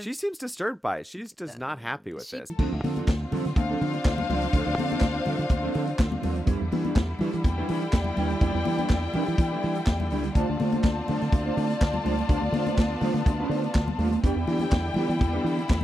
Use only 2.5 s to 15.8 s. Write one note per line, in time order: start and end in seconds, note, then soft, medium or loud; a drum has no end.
2.58 2.68 D2 loud
2.58 14.20 D3 medium
2.58 2.75 F3 medium
2.58 6.43 C4 medium
2.58 2.72 C4 medium
2.58 2.71 D4 loud
2.58 6.43 F4 medium
2.58 2.70 A4 medium
2.58 kick loud
2.58 crash loud
2.58 muted conga soft
2.71 2.80 D2 loud
2.71 muted clean electric guitar stroke medium
2.83 3.00 D3 loud
2.83 2.96 F3 medium
2.83 2.96 C4 medium
2.83 2.95 D4 medium
2.83 2.94 A4 medium
2.83 open hi-hat medium
2.83 muted conga soft
2.83 high conga medium
2.95 3.09 F3 medium
2.95 3.08 C4 medium
2.95 3.08 D4 medium
2.95 3.07 A4 medium
2.95 closed hi-hat medium
2.95 high conga medium
3.08 3.24 D2 loud
3.08 kick loud
3.08 snare loud
3.08 clap medium
3.08 closed hi-hat medium
3.20 muted clean electric guitar stroke soft
3.31 3.41 D3 loud
3.31 3.48 F3 medium
3.31 3.46 C4 medium
3.31 3.45 D4 medium
3.31 3.45 A4 loud
3.31 open hi-hat medium
3.31 muted conga soft
3.31 low conga medium
3.45 3.53 D3 loud
3.45 muted clean electric guitar stroke soft
3.45 snare soft
3.45 closed hi-hat medium
3.56 3.73 D2 loud
3.56 6.43 D4 loud
3.56 6.43 C5 loud
3.56 6.44 F5 loud
3.56 muted clean electric guitar stroke soft
3.56 kick loud
3.56 closed hi-hat medium
3.56 muted conga soft
3.56 high conga medium
3.71 3.80 F3 medium
3.71 3.80 C4 medium
3.71 3.81 D4 medium
3.71 3.81 A4 medium
3.81 3.98 D3 loud
3.81 3.94 F3 medium
3.81 3.94 C4 medium
3.81 3.94 D4 medium
3.81 3.93 A4 medium
3.81 open hi-hat medium
3.81 muted conga soft
3.93 muted clean electric guitar stroke medium
3.93 closed hi-hat medium
4.05 4.22 D2 loud
4.05 kick loud
4.05 snare loud
4.05 clap medium
4.05 closed hi-hat medium
4.05 muted conga soft
4.18 muted clean electric guitar stroke soft
4.18 high conga medium
4.18 low conga medium
4.29 4.46 C#2 medium
4.29 4.46 F3 loud
4.29 4.43 C4 loud
4.29 4.42 D4 loud
4.29 4.42 A4 loud
4.29 open hi-hat medium
4.29 muted conga soft
4.29 low conga medium
4.42 muted clean electric guitar stroke soft
4.42 closed hi-hat medium
4.53 4.62 D2 loud
4.53 4.70 F3 medium
4.53 4.67 C4 medium
4.53 4.67 D4 medium
4.53 4.66 A4 medium
4.53 kick loud
4.53 closed hi-hat medium
4.53 muted conga soft
4.67 4.74 D2 medium
4.67 muted clean electric guitar stroke soft
4.77 4.94 D3 loud
4.77 4.91 F3 medium
4.77 4.90 C4 medium
4.77 4.90 D4 medium
4.77 4.89 A4 medium
4.77 open hi-hat medium
4.77 muted conga soft
4.77 high conga medium
4.90 5.03 F3 medium
4.90 5.03 C4 medium
4.90 5.02 D4 medium
4.90 5.02 A4 medium
4.90 closed hi-hat soft
4.90 high conga medium
5.00 5.18 D2 loud
5.00 kick loud
5.00 snare loud
5.00 clap medium
5.00 closed hi-hat medium
5.15 muted clean electric guitar stroke medium
5.25 5.35 D3 medium
5.25 5.42 F3 medium
5.25 5.38 C4 medium
5.25 5.39 D4 medium
5.25 5.37 A4 loud
5.25 open hi-hat medium
5.25 muted conga soft
5.25 low conga medium
5.38 5.47 D3 loud
5.38 muted clean electric guitar stroke soft
5.38 closed hi-hat soft
5.49 5.67 D2 loud
5.49 muted clean electric guitar stroke soft
5.49 kick loud
5.49 closed hi-hat medium
5.49 muted conga soft
5.49 high conga medium
5.63 5.73 F3 medium
5.63 5.74 C4 medium
5.63 5.74 D4 medium
5.63 5.74 A4 medium
5.74 5.91 D3 loud
5.74 5.88 F3 medium
5.74 5.88 C4 medium
5.74 5.87 D4 medium
5.74 5.87 A4 medium
5.74 open hi-hat medium
5.74 muted conga soft
5.87 muted clean electric guitar stroke medium
5.87 closed hi-hat soft
5.98 6.16 D2 medium
5.98 kick loud
5.98 snare loud
5.98 clap loud
5.98 closed hi-hat medium
5.98 muted conga soft
6.12 muted clean electric guitar stroke medium
6.12 high conga medium
6.12 low conga medium
6.21 6.40 D#2 medium
6.21 6.39 F3 medium
6.21 6.36 C4 medium
6.21 6.36 D4 medium
6.21 6.35 A4 medium
6.21 open hi-hat medium
6.21 muted conga soft
6.21 low conga loud
6.36 muted clean electric guitar stroke soft
6.36 closed hi-hat medium
6.45 6.56 E2 loud
6.45 6.63 G3 medium
6.45 10.32 G3 medium
6.45 6.61 D4 medium
6.45 6.60 E4 medium
6.45 10.32 E4 medium
6.45 6.59 B4 medium
6.45 kick loud
6.45 closed hi-hat medium
6.61 6.69 E2 medium
6.61 muted clean electric guitar stroke soft
6.71 6.89 E3 loud
6.71 6.85 G3 medium
6.71 6.85 D4 medium
6.71 6.84 E4 medium
6.71 6.84 B4 medium
6.71 open hi-hat medium
6.71 high conga medium
6.84 6.97 G3 medium
6.84 6.97 D4 medium
6.84 6.97 E4 medium
6.84 6.96 B4 medium
6.84 closed hi-hat medium
6.84 high conga medium
6.96 7.12 E2 loud
6.96 kick loud
6.96 snare loud
6.96 clap medium
6.96 closed hi-hat medium
6.96 muted conga soft
7.09 muted clean electric guitar stroke soft
7.19 7.29 E3 loud
7.19 7.37 G3 medium
7.19 7.33 D4 medium
7.19 7.32 E4 loud
7.19 7.32 B4 loud
7.19 open hi-hat medium
7.19 low conga medium
7.33 7.41 E3 medium
7.33 muted clean electric guitar stroke soft
7.33 closed hi-hat medium
7.44 7.61 E2 loud
7.44 10.32 E4 medium
7.44 10.32 D5 medium
7.44 10.32 G5 loud
7.44 muted clean electric guitar stroke soft
7.44 kick loud
7.44 closed hi-hat medium
7.44 muted conga soft
7.44 high conga medium
7.58 7.67 G3 medium
7.58 7.68 D4 medium
7.58 7.69 E4 medium
7.58 7.69 B4 medium
7.69 7.86 E3 loud
7.69 7.82 G3 medium
7.69 7.82 D4 medium
7.69 7.81 E4 medium
7.69 7.81 B4 medium
7.69 open hi-hat medium
7.69 muted conga soft
7.82 muted clean electric guitar stroke medium
7.82 closed hi-hat soft
7.93 8.10 E2 medium
7.93 kick loud
7.93 snare loud
7.93 clap loud
7.93 closed hi-hat medium
7.93 muted conga soft
8.04 muted clean electric guitar stroke soft
8.04 high conga medium
8.04 low conga medium
8.17 8.34 D#2 medium
8.17 8.34 G3 medium
8.17 8.31 D4 medium
8.17 8.30 E4 medium
8.17 8.30 B4 loud
8.17 open hi-hat medium
8.17 muted conga soft
8.17 low conga medium
8.30 muted clean electric guitar stroke soft
8.30 closed hi-hat medium
8.41 8.50 E2 loud
8.41 8.58 G3 medium
8.41 8.54 D4 loud
8.41 8.53 E4 loud
8.41 8.52 B4 medium
8.41 kick loud
8.41 closed hi-hat medium
8.53 8.62 E2 loud
8.53 muted clean electric guitar stroke medium
8.65 8.83 E3 loud
8.65 8.79 G3 medium
8.65 8.78 D4 medium
8.65 8.78 E4 medium
8.65 8.77 B4 medium
8.65 open hi-hat medium
8.65 muted conga soft
8.65 high conga medium
8.78 8.91 G3 medium
8.78 8.91 D4 medium
8.78 8.91 E4 medium
8.78 8.90 B4 medium
8.78 closed hi-hat soft
8.78 high conga medium
8.89 9.06 E2 loud
8.89 kick loud
8.89 snare loud
8.89 clap medium
8.89 closed hi-hat medium
9.04 muted clean electric guitar stroke medium
9.14 9.24 E3 loud
9.14 9.34 G3 medium
9.14 9.28 D4 medium
9.14 9.28 E4 loud
9.14 9.27 B4 medium
9.14 open hi-hat medium
9.14 muted conga soft
9.14 low conga medium
9.26 9.35 E3 loud
9.26 muted clean electric guitar stroke soft
9.26 closed hi-hat soft
9.38 9.55 E3 loud
9.38 muted clean electric guitar stroke soft
9.38 kick loud
9.38 closed hi-hat medium
9.38 high conga medium
9.52 9.63 G3 medium
9.52 9.64 D4 medium
9.52 9.65 E4 medium
9.52 9.65 B4 medium
9.63 9.80 E3 loud
9.63 9.76 G3 medium
9.63 9.76 D4 medium
9.63 9.76 E4 medium
9.63 9.75 B4 medium
9.63 open hi-hat medium
9.75 muted clean electric guitar stroke medium
9.75 closed hi-hat soft
9.86 10.12 E2 loud
9.86 kick loud
9.86 snare loud
9.86 clap medium
9.86 closed hi-hat medium
9.86 muted conga soft
10.00 muted clean electric guitar stroke soft
10.00 high conga medium
10.00 low conga medium
10.10 10.29 C#2 medium
10.10 10.28 G3 medium
10.10 10.24 D4 medium
10.10 10.24 E4 medium
10.10 10.24 B4 medium
10.10 open hi-hat medium
10.10 low conga medium
10.23 muted clean electric guitar stroke soft
10.23 closed hi-hat medium
10.35 10.44 D2 loud
10.35 10.52 A3 medium
10.35 12.28 C4 medium
10.35 10.49 D4 medium
10.35 14.20 F4 medium
10.35 10.49 F4 loud
10.35 10.48 C5 loud
10.35 14.20 D5 medium
10.35 14.20 A5 medium
10.35 kick loud
10.35 closed hi-hat medium
10.49 10.57 D2 loud
10.49 muted clean electric guitar stroke medium
10.60 10.77 D3 loud
10.60 10.73 A3 medium
10.60 10.73 D4 medium
10.60 10.72 F4 medium
10.60 10.72 C5 medium
10.60 open hi-hat medium
10.60 muted conga soft
10.60 high conga medium
10.72 10.86 A3 medium
10.72 10.85 D4 medium
10.72 10.85 F4 medium
10.72 10.84 C5 medium
10.72 closed hi-hat soft
10.72 high conga medium
10.83 11.00 D2 loud
10.83 kick loud
10.83 snare loud
10.83 clap medium
10.83 closed hi-hat medium
10.97 muted clean electric guitar stroke soft
11.08 11.17 D3 loud
11.08 11.25 A3 medium
11.08 11.22 D4 medium
11.08 11.22 F4 medium
11.08 11.20 C5 loud
11.08 open hi-hat medium
11.08 muted conga soft
11.08 low conga medium
11.21 11.29 D3 medium
11.21 muted clean electric guitar stroke soft
11.21 snare soft
11.21 closed hi-hat medium
11.32 11.49 D2 loud
11.32 muted clean electric guitar stroke soft
11.32 kick loud
11.32 closed hi-hat medium
11.32 muted conga soft
11.32 high conga medium
11.46 11.55 A3 medium
11.46 11.56 D4 medium
11.46 11.56 F4 medium
11.46 11.57 C5 medium
11.57 11.73 D3 loud
11.57 11.70 A3 medium
11.57 11.69 D4 medium
11.57 11.69 F4 medium
11.57 11.67 C5 medium
11.57 open hi-hat medium
11.57 muted conga soft
11.68 muted clean electric guitar stroke medium
11.68 closed hi-hat soft
11.81 11.98 D2 loud
11.81 kick loud
11.81 snare loud
11.81 clap medium
11.81 closed hi-hat medium
11.81 muted conga soft
11.94 muted clean electric guitar stroke soft
11.94 high conga medium
11.94 low conga medium
12.04 12.22 C#2 medium
12.04 12.21 A3 medium
12.04 12.16 D4 loud
12.04 12.16 F4 loud
12.04 12.15 C5 medium
12.04 open hi-hat medium
12.04 low conga medium
12.16 muted clean electric guitar stroke soft
12.16 closed hi-hat medium
12.28 12.38 D2 loud
12.28 12.45 A3 medium
12.28 14.21 B3 medium
12.28 12.42 D4 loud
12.28 12.42 F4 medium
12.28 12.41 C5 medium
12.28 kick loud
12.28 closed hi-hat medium
12.42 12.50 D2 medium
12.42 muted clean electric guitar stroke medium
12.52 12.69 D3 loud
12.52 12.67 A3 medium
12.52 12.67 D4 medium
12.52 12.66 F4 medium
12.52 12.65 C5 medium
12.52 open hi-hat medium
12.52 muted conga soft
12.52 high conga medium
12.66 12.79 A3 medium
12.66 12.79 D4 medium
12.66 12.79 F4 medium
12.66 12.78 C5 medium
12.66 closed hi-hat medium
12.66 high conga medium
12.76 12.94 D2 loud
12.76 kick loud
12.76 snare loud
12.76 clap medium
12.76 closed hi-hat medium
12.76 muted conga soft
12.90 muted clean electric guitar stroke soft
13.01 13.10 D3 loud
13.01 13.18 A3 medium
13.01 13.14 D4 medium
13.01 13.14 F4 medium
13.01 13.14 C5 loud
13.01 open hi-hat medium
13.01 low conga medium
13.14 13.22 D3 loud
13.14 muted clean electric guitar stroke soft
13.14 snare soft
13.14 closed hi-hat medium
13.26 13.43 D2 loud
13.26 muted clean electric guitar stroke soft
13.26 kick loud
13.26 closed hi-hat medium
13.26 muted conga soft
13.26 high conga medium
13.40 13.51 A3 medium
13.40 13.52 D4 medium
13.40 13.51 F4 medium
13.40 13.53 C5 loud
13.49 13.66 D3 loud
13.49 13.64 A3 medium
13.49 13.65 D4 medium
13.49 13.64 F4 medium
13.49 open hi-hat medium
13.49 muted conga soft
13.54 13.63 C5 medium
13.64 muted clean electric guitar stroke medium
13.64 closed hi-hat soft
13.75 13.92 D2 medium
13.75 kick loud
13.75 snare loud
13.75 clap medium
13.75 closed hi-hat medium
13.88 muted clean electric guitar stroke soft
13.88 high conga medium
13.88 low conga medium
13.98 14.15 D#2 loud
13.98 14.16 A3 medium
13.98 14.13 D4 medium
13.98 14.12 F4 medium
13.98 14.12 C5 loud
13.98 open hi-hat medium
13.98 low conga medium
14.12 muted clean electric guitar stroke soft
14.12 closed hi-hat medium
14.23 14.32 E2 loud
14.23 15.83 D3 medium
14.23 15.83 G3 medium
14.23 14.40 B3 medium
14.23 14.38 D4 medium
14.23 15.83 E4 medium
14.23 14.37 G4 loud
14.23 14.36 B4 loud
14.23 15.83 D5 medium
14.23 15.83 G5 loud
14.23 kick loud
14.23 closed hi-hat medium
14.36 14.44 E2 medium
14.36 muted clean electric guitar stroke soft
14.47 14.64 E3 loud
14.47 14.61 B3 medium
14.47 14.61 D4 medium
14.47 14.60 G4 medium
14.47 14.59 B4 medium
14.47 open hi-hat medium
14.47 muted conga soft
14.47 high conga medium
14.59 14.73 B3 soft
14.59 14.73 D4 medium
14.59 14.73 G4 medium
14.59 14.72 B4 medium
14.59 closed hi-hat medium
14.59 high conga medium
14.70 14.89 E2 loud
14.70 kick loud
14.70 snare loud
14.70 clap medium
14.70 closed hi-hat medium
14.70 muted conga soft
14.86 muted clean electric guitar stroke soft
14.94 15.05 E3 loud
14.94 15.13 B3 medium
14.94 15.10 D4 medium
14.94 15.09 G4 loud
14.94 15.08 B4 loud
14.94 open hi-hat medium
14.94 muted conga soft
14.94 low conga medium
15.09 15.17 E3 loud
15.09 muted clean electric guitar stroke soft
15.09 closed hi-hat medium
15.19 15.37 E2 loud
15.19 muted clean electric guitar stroke soft
15.19 kick loud
15.19 closed hi-hat medium
15.19 muted conga soft
15.19 high conga medium
15.33 15.43 B3 medium
15.33 15.44 D4 medium
15.33 15.44 G4 medium
15.33 15.45 B4 medium
15.44 15.61 E3 loud
15.44 15.58 B3 medium
15.44 15.58 D4 medium
15.44 15.58 G4 medium
15.44 15.57 B4 medium
15.44 open hi-hat medium
15.59 muted clean electric guitar stroke medium
15.59 closed hi-hat soft
15.68 15.83 E2 medium
15.68 muted clean electric guitar stroke soft
15.68 kick loud
15.68 snare loud
15.68 clap loud
15.68 closed hi-hat medium
15.68 muted conga soft